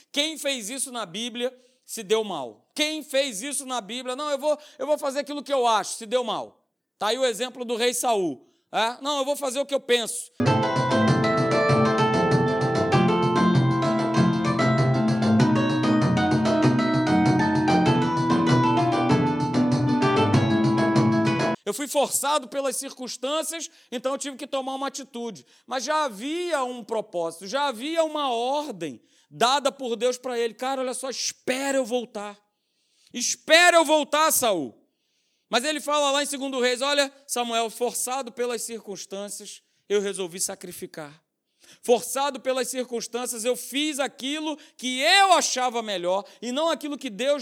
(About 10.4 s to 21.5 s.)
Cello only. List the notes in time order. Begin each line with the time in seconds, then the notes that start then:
10.46 A2
10.91 A2
11.08 E2
11.70 A2
12.14 E2
12.32 E2
12.76 G2
12.93 F2
13.37 F2
13.55 C3
14.16 F2
14.61 C3
14.78 C3
15.22 A2
15.40 B2
15.84 B2
16.01 F#2
16.63 B2
17.07 F#2
17.25 F#2
17.69 F2
17.86 E2
18.30 E2
18.48 B2
19.10 E2
19.54 B2
19.71 B2
20.15 G#2
20.33 A2
20.95 A2